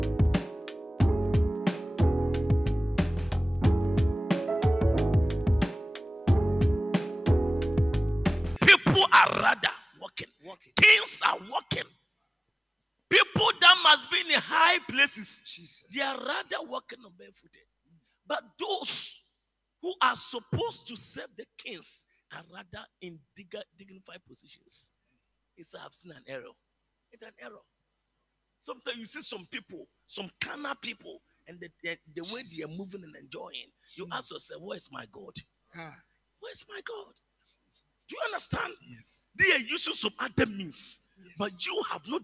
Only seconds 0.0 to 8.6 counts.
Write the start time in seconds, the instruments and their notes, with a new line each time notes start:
Already playing: fingered electric bass G#1, upright piano B3 D#4 F#4 G#4
0.03 closed hi-hat
0.19 fingered electric bass G#1, kick
0.34 snare, closed hi-hat
0.68 closed hi-hat
1.00 fingered electric bass F#1, upright piano F#2 A3 C#4 E4 G4, kick, closed hi-hat
1.08 upright piano G#4
1.34 kick, closed hi-hat
1.67 snare, closed hi-hat
1.98 fingered electric bass E1, upright piano E3 B3 C#4 F#4, kick, closed hi-hat
2.03 upright piano G#4
2.34 closed hi-hat
2.50 kick
2.66 fingered electric bass G#1, closed hi-hat
2.98 fingered electric bass E1, snare, closed hi-hat
3.17 snare
3.32 fingered electric bass F1, closed hi-hat
3.62 fingered electric bass F#1, upright piano F#2 A3 C#4 E4, kick, closed hi-hat
3.66 upright piano G#4
3.97 kick, closed hi-hat
4.30 upright piano E4 C#5, snare, closed hi-hat
4.48 upright piano G#4 E5
4.62 upright piano A4 F#5, kick, closed hi-hat
4.81 fingered electric bass A1, upright piano E4 C#5, kick
4.93 fingered electric bass G#1, upright piano B3 D#4 F#4
4.97 upright piano G#4, closed hi-hat
5.14 kick
5.30 closed hi-hat
5.47 fingered electric bass G#1, kick
5.62 snare, closed hi-hat
5.95 closed hi-hat
6.27 fingered electric bass F#1, upright piano F#2 A3 C#4 E4 G4, kick, closed hi-hat
6.36 upright piano G#4
6.61 kick, closed hi-hat
6.94 snare, closed hi-hat
7.26 fingered electric bass E1, upright piano E3 B3 C#4 F#4, kick, closed hi-hat
7.30 upright piano G#4
7.62 closed hi-hat
7.78 kick
7.93 fingered electric bass G#1, closed hi-hat
8.25 fingered electric bass E1, snare, closed hi-hat
8.44 snare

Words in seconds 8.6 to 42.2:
people are rather walking. Walking. Kings are walking. People that must be in high places, Jesus. they are rather walking on barefooted. But those who are supposed to serve the kings are rather in dignified positions. It's I have seen an error. It's an error. Sometimes you see some people, some carnal people, and the, the, the way they are moving and enjoying, you ask yourself, Where's my God? Ah. Where's my God? Do you understand? Yes. They are using some other means, Yes. but you have not